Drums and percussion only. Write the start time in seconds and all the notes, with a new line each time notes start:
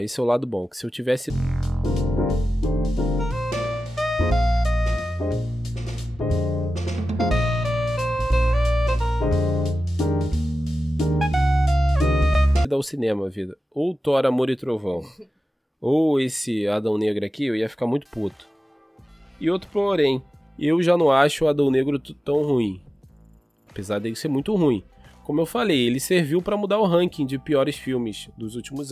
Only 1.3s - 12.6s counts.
1.63 closed hi-hat
1.84 open hi-hat
1.96 closed hi-hat
2.30 open hi-hat
2.63 closed hi-hat
2.85 open hi-hat
2.96 open hi-hat
3.30 open hi-hat
3.52 snare, ride
3.86 open hi-hat
3.97 closed hi-hat
4.31 open hi-hat
4.64 closed hi-hat
4.86 snare, open hi-hat
4.98 open hi-hat
5.31 open hi-hat
5.65 closed hi-hat
5.76 snare
5.86 snare, open hi-hat
5.98 closed hi-hat
6.31 open hi-hat
6.76 snare
6.87 snare
6.98 mid tom
7.09 mid tom
7.20 mid tom
7.31 kick, crash
7.65 closed hi-hat
7.87 open hi-hat
7.99 closed hi-hat
8.20 open hi-hat
8.32 open hi-hat
8.65 closed hi-hat
8.87 snare, open hi-hat
8.99 open hi-hat
9.32 open hi-hat
9.65 closed hi-hat
9.87 open hi-hat
9.99 closed hi-hat
10.21 open hi-hat
10.33 open hi-hat
10.66 open hi-hat
10.99 closed hi-hat
11.21 open hi-hat
11.33 open hi-hat
11.67 closed hi-hat
11.89 open hi-hat
12.00 closed hi-hat
12.22 open hi-hat
12.34 open hi-hat
12.55 snare, ride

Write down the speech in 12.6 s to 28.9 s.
ido ao cinema, vida, ou Thor, Amor e Trovão, ou esse Adão Negro aqui, eu ia ficar muito puto. E outro porém, eu já não acho o Adão Negro tão ruim. Apesar dele ser muito ruim. Como eu falei, ele serviu pra mudar o ranking de piores filmes dos últimos